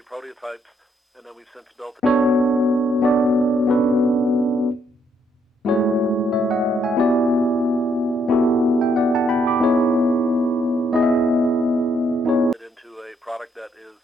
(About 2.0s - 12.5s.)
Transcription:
2.03 2.89 B3 medium
2.03 2.90 D4 medium
2.03 2.90 F#4 medium
2.03 2.91 A4 medium
2.03 2.91 C#5 loud
3.02 3.59 B3 medium
3.02 3.60 D4 medium
3.02 3.60 F#4 medium
3.02 3.61 A4 medium
3.02 3.61 D5 medium
3.67 4.66 B3 medium
3.67 3.75 C#4 soft
3.67 4.67 F#4 medium
3.67 4.68 A4 medium
3.67 4.68 B4 medium
3.74 4.70 D4 medium
5.65 5.73 G#3 medium
5.65 6.80 E4 medium
5.65 6.81 F#4 medium
5.65 6.81 G#4 medium
5.65 6.32 C#5 medium
5.72 6.83 A3 medium
6.33 6.50 C#5 soft
6.33 6.50 E5 medium
6.51 6.82 D#5 medium
6.51 6.82 F#5 medium
6.84 7.15 E5 soft
6.84 7.15 G#5 medium
6.97 8.12 B3 medium
6.97 8.12 E4 medium
6.97 8.12 F#4 medium
6.97 8.13 G4 medium
6.97 8.13 D5 medium
8.28 8.86 B3 medium
8.28 8.87 E4 medium
8.28 8.87 F#4 medium
8.28 8.88 G4 medium
8.28 8.88 A4 medium
8.81 8.95 E5 soft
8.81 8.95 G5 medium
8.96 9.14 D5 medium
8.96 9.13 F#5 medium
9.15 9.28 F#5 medium
9.15 9.28 A5 medium
9.29 9.46 G5 medium
9.29 9.46 B5 medium
9.47 9.79 B5 soft
9.47 9.78 D6 medium
9.60 10.75 B3 medium
9.60 10.76 D#4 medium
9.60 10.76 E4 medium
9.60 10.77 G#4 medium
9.60 10.77 C#5 medium
10.93 12.07 B3 medium
10.93 12.08 E4 medium
10.93 12.09 G#4 medium
10.93 10.95 D#5 medium
10.93 11.02 D#5 medium
11.02 12.12 E5 medium
12.25 12.53 B3 medium
12.25 12.53 D#4 medium
12.25 12.53 E4 medium
12.25 12.53 G#4 medium
12.25 12.53 C#5 medium

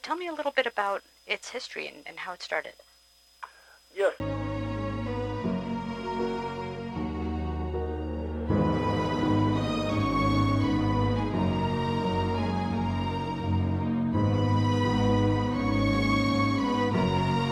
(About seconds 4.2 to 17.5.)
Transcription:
4.20 5.40 G#1 medium
4.20 5.40 G#2 medium
4.20 5.44 D#3 soft
4.20 5.06 C#4 medium
4.20 4.37 D#4 soft
4.20 5.06 C#5 medium
4.20 8.25 A#5 medium
4.37 4.55 B3 soft
4.55 4.73 A#3 soft
4.73 4.90 G#3 medium
4.91 5.09 A#3 soft
5.07 5.44 B3 medium
5.07 5.26 B3 soft
5.07 5.44 B4 medium
5.26 5.44 D#4 soft
5.44 6.92 F#1 medium
5.44 6.91 F#2 medium
5.44 5.61 F#3 soft
5.44 6.92 A#3 medium
5.44 5.60 A#3 soft
5.44 6.95 A#4 medium
5.62 5.80 A#3 soft
5.81 5.99 C#4 soft
5.99 6.18 F#4 soft
6.17 6.37 C#4 soft
6.17 6.92 F#4 soft
6.17 6.92 A#4 soft
6.36 6.56 A#3 soft
6.56 6.76 F#3 soft
6.75 6.95 A#3 soft
6.95 8.26 D#2 soft
6.95 8.45 D#2 soft
6.95 7.13 F#3 soft
6.95 7.73 F#3 soft
6.95 7.73 F#4 medium
7.15 7.34 A#3 soft
7.35 7.54 D#4 soft
7.54 7.73 F#4 soft
7.73 7.92 D#4 soft
7.73 8.45 F#4 soft
7.73 8.45 A#4 soft
7.93 8.12 A#3 soft
8.12 8.31 F#3 soft
8.31 8.49 A#3 soft
8.49 9.13 G#1 medium
8.49 9.53 G#2 medium
8.49 9.13 G#2 medium
8.49 11.30 G#2 medium
8.49 9.53 B3 medium
8.49 9.53 B4 medium
8.49 9.53 B5 loud
8.49 tam-tam medium
8.86 9.55 B3 medium
8.86 9.55 D#4 medium
9.20 9.83 G#1 medium
9.20 9.84 G#2 medium
9.20 11.34 D#3 medium
9.56 10.26 A#3 medium
9.56 9.91 D#4 medium
9.56 10.26 D#4 medium
9.56 9.92 D#5 medium
9.56 9.91 D#6 medium
9.91 10.54 G#1 medium
9.91 10.54 G#2 medium
9.91 10.63 C#4 medium
9.91 10.63 C#5 medium
9.91 10.62 C#6 loud
10.27 10.97 B3 medium
10.27 10.97 D#4 medium
10.62 11.24 G#1 medium
10.62 11.25 G#2 medium
10.62 11.16 B3 medium
10.62 11.16 B4 medium
10.62 11.17 B5 medium
10.98 11.32 A#3 medium
10.98 11.32 D#4 medium
11.15 11.33 G#3 medium
11.15 11.34 G#4 medium
11.15 11.34 G#5 medium
11.33 11.95 F#1 medium
11.33 11.95 F#2 medium
11.33 14.10 F#2 medium
11.33 12.36 A#3 medium
11.33 11.67 A#3 medium
11.33 11.67 D#4 medium
11.33 12.37 A#4 medium
11.33 12.37 A#5 loud
11.68 12.37 A#3 medium
11.68 12.37 D#4 medium
12.03 12.65 F#1 medium
12.03 12.65 F#2 medium
12.03 14.14 F#3 medium
12.38 12.73 G#3 medium
12.38 13.07 A#3 medium
12.38 13.07 D#4 medium
12.38 12.74 G#4 medium
12.38 12.73 G#5 medium
12.73 13.35 F#1 medium
12.73 13.35 F#2 medium
12.73 13.79 A#3 medium
12.73 13.77 A#4 medium
12.73 13.79 A#5 medium
13.08 13.76 A#3 medium
13.08 13.76 D#4 medium
13.43 14.06 F#1 medium
13.43 14.05 F#2 medium
13.78 14.13 A#3 medium
13.78 14.13 D#4 medium
14.13 14.76 G#1 medium
14.13 14.76 G#2 medium
14.13 15.16 G#2 medium
14.13 16.90 G#2 medium
14.13 15.50 B3 medium
14.13 15.51 B4 medium
14.13 15.51 B5 loud
14.49 15.18 B3 medium
14.49 15.18 D#4 medium
14.85 15.46 G#1 medium
14.85 15.46 G#2 medium
14.85 16.93 D#3 medium
15.19 15.88 B3 medium
15.19 15.88 D#4 medium
15.54 16.16 G#1 medium
15.54 16.16 G#2 medium
15.54 16.59 C#4 medium
15.54 16.59 C#5 medium
15.54 16.59 C#6 loud
15.90 16.58 A#3 medium
15.90 16.58 D#4 medium
16.24 16.86 G#1 medium
16.24 16.85 G#2 medium
16.58 16.93 B3 medium
16.58 16.93 D#4 medium
16.58 16.94 B4 medium
16.58 16.93 B5 loud
16.91 17.51 F#1 medium
16.91 17.51 F#2 medium
16.91 17.51 A#3 loud
16.91 17.27 A#3 medium
16.91 17.28 F#4 medium
16.91 17.51 A#4 medium
16.91 17.51 A#5 loud
17.28 17.51 A#3 medium
17.28 17.51 F#4 medium

